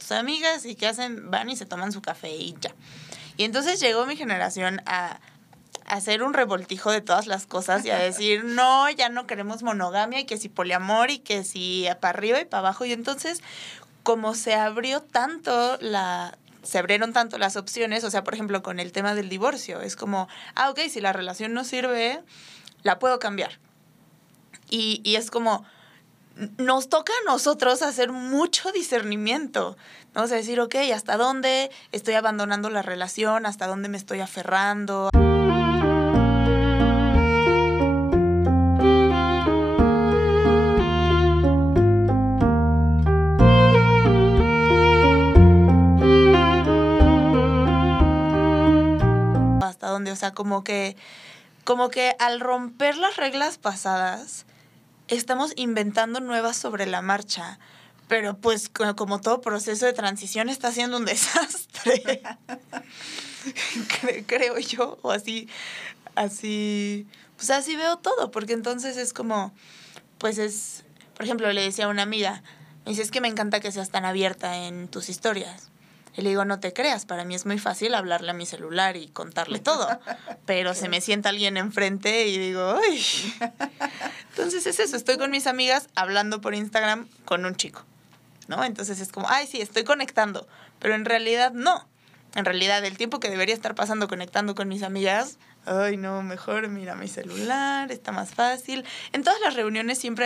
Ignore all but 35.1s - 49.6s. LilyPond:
<<
  \new Staff \with { instrumentName = "Viola" } { \time 11/8 \key ees \mixolydian \tempo 4 = 91 g'8 f'8 ees'8 des'4. bes'4 r4. | g'8 f'8 ees'8 aes'4. f'4 r4. | r4. c''8 bes'8 g'8 bes'2 r8 | g'8 f'8 ees'4 c'8 f'8 ees'2 r8 | }
  \new Staff \with { instrumentName = "Felt piano" } { \time 11/8 \key ees \mixolydian bes4 g'8 bes8 bes'8 bes4 f'8 des'8 f'8 c'8 | c'4 aes'8 bes8 bes'8 bes4 f'8 des'8 f'8 c'8 | bes4 g'8 bes8 bes'8 bes4 f'8 des'8 f'8 c'8 | c'4 aes'8 c'8 bes'8 c'4 g'8 ees'8 g'8 c'8 | }
  \new Staff \with { instrumentName = "Upright bass" } { \clef bass \time 11/8 \key ees \mixolydian ees,4. bes,,4. ees,4. f,4 | ees,4. ees,4. ees,4. aes,,4 | ees,4. bes,,4. ees,4. f,4 | ees,4. ees,4. ees,4. bes,,4 | }
>>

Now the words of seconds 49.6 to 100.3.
¿Hasta dónde? O sea, como que, como que al romper las reglas pasadas, estamos inventando nuevas sobre la marcha. Pero pues como todo proceso de transición está siendo un desastre. creo yo, o así, así, pues así veo todo, porque entonces es como, pues es, por ejemplo, le decía a una amiga, me dice, es que me encanta que seas tan abierta en tus historias. Y le digo, no te creas, para mí es muy fácil hablarle a mi celular y contarle todo. Pero se me sienta alguien enfrente y digo, uy. Entonces es eso, estoy con mis amigas hablando por Instagram con un chico. ¿No? Entonces es como, ay, sí, estoy conectando, pero en realidad no. En realidad, el tiempo que debería estar pasando conectando con mis amigas, ay, no, mejor mira mi celular, está más fácil. En todas las reuniones siempre